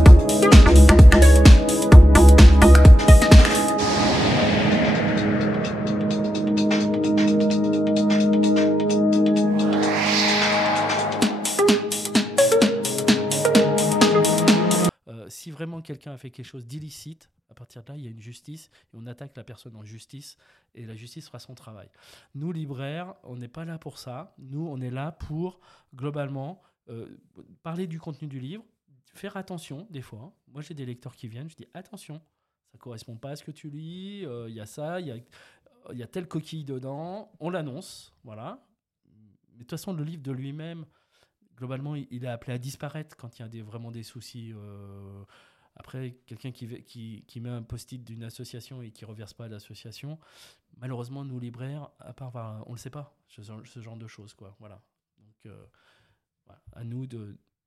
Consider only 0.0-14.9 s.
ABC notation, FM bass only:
X:1
M:4/4
L:1/16
Q:"Swing 16ths" 1/4=129
K:G#m
V:1 name="FM bass" clef=bass
C,, z4 C,,2 C,,2 C,,3 z4 | C,,2 C,,2 C,,2 C,,2 z8 | z16 | z16 |
z16 | z16 | z16 | z16 |]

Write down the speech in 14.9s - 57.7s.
Euh, si vraiment quelqu'un a fait quelque chose d'illicite, à partir de là, il y a une justice et on attaque la personne en justice et la justice fera son travail. Nous, libraires, on n'est pas là pour ça. Nous, on est là pour, globalement, euh, parler du contenu du livre, faire attention des fois. Moi, j'ai des lecteurs qui viennent, je dis attention, ça correspond pas à ce que tu lis, il y a ça, il y a, y a telle coquille dedans, on l'annonce, voilà. Mais de toute façon, le livre de lui-même, globalement, il est appelé à disparaître quand il y a vraiment des soucis. Euh, après, quelqu'un qui, qui, qui, met un post-it d'une association et qui reverse pas à l'association, malheureusement, nous libraires, à part, on ne le sait pas, ce, genre de choses, quoi. Voilà. Donc, à nous de.